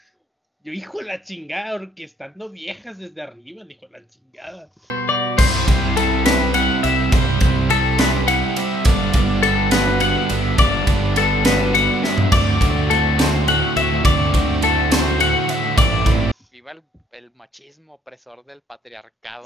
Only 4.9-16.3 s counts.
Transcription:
Already playing: B2 G3 B3 F#4 C5
5.09 F#4 D5
5.38 C2 C3 G3 C4 E4 C5, kick, crash
5.67 C2 C3 G3 C4 E4, kick, ride
5.96 C3 G3 C4 E4 A4, ride
6.25 C3 G3 C4 E4 G4 B4, snare, ride
6.54 C3 G3 C4 E4 F#5, ride
6.83 C2 C3 G3 C4 E4 E5, ride
7.12 C2 C3 G3 C4 E4 C5, kick, ride
7.40 C2 C3 G3 C4 E4, kick, ride
7.69 C3 G3 C4 E4 A4, ride
7.99 C3 G3 C4 E4 G4 B4, snare, ride
8.28 C3 G3 C4 E4 F#5, ride
8.56 C3 G3 C4 E4 E5, ride
8.85 G1 G2 D3 G3 B3 D4 D5, kick, ride
9.13 G1 D3 G3 B3 D4, kick, ride
9.43 D3 G3 B3 D4 A4, ride
9.71 D3 G3 B3 D4 F#4 B4, snare, ride
10.00 D3 G3 B3 D4 F#5, ride
10.29 G1 D3 G3 B3 D4 E5, ride
10.58 G1 G2 D3 G3 B3 D4 D5, kick, ride
10.87 G1 D3 G3 B3 D4, kick, ride
11.16 D3 G3 B3 D4 A4, ride
11.45 D3 G3 B3 D4 F#4 B4, snare, ride
11.74 D3 G3 B3 D4 F#5, ride
12.03 D3 G3 B3 D4 E5, snare
12.18 floor tom
12.32 D2 D3 A3 C4 F#4 D5, kick, ride, crash
12.60 D2 D3 A3 C4 F#4, kick, ride
12.89 D3 A3 C4 E4 F#4 A4, ride
13.18 D3 A3 C4 F#4 C5, snare, ride
13.48 A2 D3 A3 C4 E4 F#4 F#5, ride
13.76 D2 D3 A3 C4 F#4 E5, ride
14.04 D2 D3 A3 C4 F#4 D5, kick, ride
14.33 D2 D3 A3 C4 F#4, kick, ride
14.61 D3 A3 C4 E4 F#4 A4, ride
14.91 D3 A3 C4 F#4 C5, snare, ride
15.19 A2 D3 A3 C4 E4 F#4 F#5, ride
15.49 D3 A3 C4 F#4 E5, ride
15.77 A1 A2 E3 A3 C4 E4 D5, kick, ride
16.06 A1 E3 A3 C4 E4, kick, ride

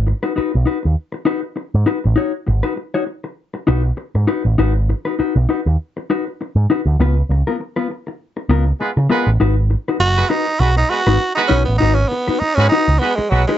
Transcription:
Already playing: G#1
0.07 muted clean electric guitar stroke
0.23 D#4 F#4 B4
0.36 D#4 F#4 B4, muted picked electric bass stroke
0.54 B1, muted clean electric guitar stroke
0.66 D#4 F#4 B4
0.83 D#2, muted clean electric guitar stroke
1.12 muted clean electric guitar stroke
1.25 D#4 F#4 B4
1.42 muted clean electric guitar stroke
1.56 muted clean electric guitar stroke
1.74 G#2
1.86 D#4 F#4 B4
2.04 A1, muted clean electric guitar stroke
2.16 D#4 F#4 C#5
2.47 G#1, muted clean electric guitar stroke
2.63 D#4 F#4 B4
2.76 muted clean electric guitar stroke
2.94 D#4 F#4 C#5
3.07 muted clean electric guitar stroke
3.24 muted clean electric guitar stroke
3.54 muted clean electric guitar stroke
3.67 B1 D#4 F#4 B4
3.84 muted clean electric guitar stroke
3.97 muted clean electric guitar stroke
4.15 G#2, muted clean electric guitar stroke
4.27 D#4 F#4 B4
4.45 A1
4.58 G#1 D#4 F#4 B4
4.89 muted clean electric guitar stroke
5.05 D#4 F#4 B4
5.19 D#4 F#4 B4, muted picked electric bass stroke
5.36 B1
5.49 D#4 F#4 B4
5.66 D#2, muted clean electric guitar stroke
5.97 muted clean electric guitar stroke
6.10 D#4 F#4 B4
6.27 muted clean electric guitar stroke
6.41 muted clean electric guitar stroke
6.56 G#2
6.70 D#4 F#4 B4
6.86 D2, muted clean electric guitar stroke
6.99 C#2 B3 F4 B4
7.29 C#2, muted clean electric guitar stroke
7.47 B3 F4 A#4
7.60 muted clean electric guitar stroke
7.76 B3 F4 B4
7.90 muted clean electric guitar stroke
8.07 muted clean electric guitar stroke
8.37 muted clean electric guitar stroke
8.49 C#2 B3 F4 A#4
8.67 muted clean electric guitar stroke
8.80 G#3 B3 F4 B4, muted clean electric guitar stroke
8.97 C#3, muted clean electric guitar stroke
9.10 G#3 B3 F4 A#4 B4
9.26 A1, muted clean electric guitar stroke
9.40 G#1 D#4 F#4 B4
9.70 muted clean electric guitar stroke
9.88 D#4 F#4 B4
10.00 F#1 F#4, muted clean electric guitar stroke
10.16 G#3 B3 F#4 B4, muted clean electric guitar stroke
10.29 D#4 F#4 B4
10.47 muted clean electric guitar stroke
10.60 B1 G#3 B3 F#4 B4, muted clean electric guitar stroke
10.77 D#4, muted clean electric guitar stroke
10.89 G#3 B3 F#4 B4
11.07 G#1 D#4 F#4 B4
11.20 muted clean electric guitar stroke
11.35 G#3 B3 D#4 F#4 B4, muted clean electric guitar stroke
11.48 B1 C#4 D#4 F#4 B4
11.65 A1 B3, muted clean electric guitar stroke
11.78 G#1 D#4 F#4
11.82 B4
11.94 C#4
12.08 B3, muted clean electric guitar stroke
12.28 D#4 F#4 B4, muted picked electric bass stroke
12.39 D#4, muted picked electric bass stroke, muted clean electric guitar stroke
12.55 G#2 G#3 B3 C#4 F#4 B4, muted clean electric guitar stroke
12.69 D#4
12.73 F#4 B4
12.88 C#2
12.99 G#3 B3 F#4 B4, muted clean electric guitar stroke
13.16 G#3, muted clean electric guitar stroke, muted picked electric bass stroke
13.29 B1 F#3 G#3 B3 F#4 B4
13.47 G#3 D#4 F#4 B4

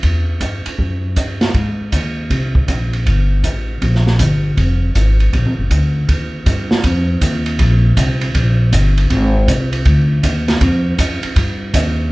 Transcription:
0.03 E2, kick, ride
0.40 G2, kick, hi-hat pedal, ride
0.66 muted upright bass stroke, ride
0.79 F#2, kick
1.16 G2, kick, hi-hat pedal, ride
1.41 snare, ride
1.54 G#2, kick, ride
1.92 D#2, kick, hi-hat pedal, ride
2.30 C2, kick, ride
2.55 kick
2.68 A#1, kick, hi-hat pedal, ride
2.93 ride
3.06 G1, kick, ride
3.44 A1, kick, hi-hat pedal, ride
3.82 A#1, kick, ride
3.95 snare
4.07 snare
4.19 G1, kick, hi-hat pedal, ride
4.57 F1, kick, ride
4.95 G#1, kick, hi-hat pedal, ride
5.20 ride
5.33 A#1, kick, ride
5.46 G#1
5.58 F#1
5.71 D2, kick, hi-hat pedal, ride
6.08 D#2, kick, ride
6.46 G2, kick, hi-hat pedal, ride
6.71 snare
6.84 F2, kick, ride
7.21 D#2, kick, hi-hat pedal, ride
7.46 ride
7.59 A#1, kick, ride
7.97 C2, kick, hi-hat pedal, ride
8.21 ride
8.34 A#1, kick, ride
8.72 G1, kick, hi-hat pedal, ride
8.97 ride
9.10 G#1, kick, ride
9.48 C2, kick, hi-hat pedal, ride
9.73 ride
9.85 D2, kick, ride
10.23 D#2, kick, hi-hat pedal, ride
10.48 snare, ride
10.61 F2, kick, ride
10.98 F#2, kick, hi-hat pedal, ride
11.23 muted upright bass stroke, ride
11.36 G2, kick, ride
11.73 D#2, kick, hi-hat pedal, ride

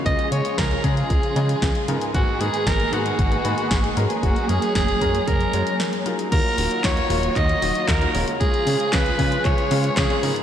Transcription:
Already playing: C#3 G#3 C#4 F4 C#5
0.06 C#2 C#3 F3 G#3 F4 G#4 D#5, kick, closed hi-hat
0.19 closed hi-hat
0.32 C#3 G#3 C#4 F4 C#5, closed hi-hat
0.45 closed hi-hat
0.58 C#2 A#4, kick, snare, closed hi-hat
0.71 closed hi-hat
0.84 C#3 G#3 C#4 F4 G#4 C#5, kick, closed hi-hat
0.97 closed hi-hat
1.10 C#2, kick, closed hi-hat
1.23 closed hi-hat
1.36 C#3 G#3 C#4 F4 D#5, closed hi-hat
1.49 closed hi-hat
1.62 C#2, kick, snare, closed hi-hat
1.75 closed hi-hat
1.88 G#2 C#3 G#3 B3 D#4 A#4, closed hi-hat
2.01 closed hi-hat
2.14 G#1 D#3 A#3 B3 F#4, kick, closed hi-hat
2.40 G#2 G#3 B3 D#4 G#4 A#4, closed hi-hat
2.54 closed hi-hat
2.67 G#1 A#4, kick, snare, closed hi-hat
2.80 closed hi-hat
2.93 G#2 G#3 B3 D#4 F#4 A#4, closed hi-hat
3.06 closed hi-hat
3.19 G#1, kick, closed hi-hat
3.32 closed hi-hat
3.45 G#2 G#3 B3 D#4 B4, closed hi-hat
3.58 closed hi-hat
3.71 G#1, kick, snare, closed hi-hat
3.84 closed hi-hat
3.97 G#2 G#3 C#4 F#4 A#4, closed hi-hat
4.10 closed hi-hat
4.23 F#1 F#3 C#4 F#4, kick, closed hi-hat
4.36 closed hi-hat
4.49 F#2 G#3 C#4 F#4 G#4 A#4, closed hi-hat
4.62 closed hi-hat
4.75 F#1 G#4, kick, snare, closed hi-hat
4.88 closed hi-hat
5.01 F#2 G#3 C#4 F#4 A#4, kick, closed hi-hat
5.15 closed hi-hat
5.27 F#1 A#4, kick, closed hi-hat
5.41 closed hi-hat
5.53 F#2 G#3 C#4 F#4 C#5, closed hi-hat
5.67 closed hi-hat
5.80 snare, closed hi-hat
5.93 closed hi-hat
6.06 F#3 D#4 F4 A#4, closed hi-hat
6.19 closed hi-hat
6.32 D#2 D#3 F#3 A#3 F4 F#4 A#4, kick, closed hi-hat, crash
6.58 D#1 F#3 D#4 F4 A#4, open hi-hat
6.71 closed hi-hat
6.84 D#2 C#5, kick, snare, clap, closed hi-hat
6.97 closed hi-hat
7.10 D#1 F#3 D#4 F4 A#4, open hi-hat
7.23 closed hi-hat
7.36 D#2 D#5, kick, clap, closed hi-hat
7.49 closed hi-hat
7.62 D#1 F#3 D#4 F4 D#5, open hi-hat
7.75 closed hi-hat
7.88 D#2 A#4, kick, snare, clap, closed hi-hat
8.01 F#3 D#4 F4 A#4, closed hi-hat
8.14 D#1 C#3 G#3 C#4 F4 C#5, open hi-hat
8.28 closed hi-hat
8.40 C#2 C#3 F3 G#3 F4 G#4, kick, closed hi-hat
8.54 closed hi-hat
8.66 C#3 G#3 C#4 F4 C#5, open hi-hat
8.80 closed hi-hat
8.93 C#2 B4, kick, snare, clap, closed hi-hat
9.06 closed hi-hat
9.19 C#3 G#3 C#4 F4 C#5, kick, open hi-hat
9.32 closed hi-hat
9.44 C#2 C#5, kick, clap, closed hi-hat
9.58 closed hi-hat
9.71 C#3 G#3 C#4 F4 F5, open hi-hat
9.84 closed hi-hat
9.97 C#2 G#4, kick, snare, clap, closed hi-hat
10.10 C#3 G#3 C#4 F4 C#5, closed hi-hat
10.23 G#2 C#3 G#3 B3 D#4 A#4, open hi-hat
10.36 closed hi-hat

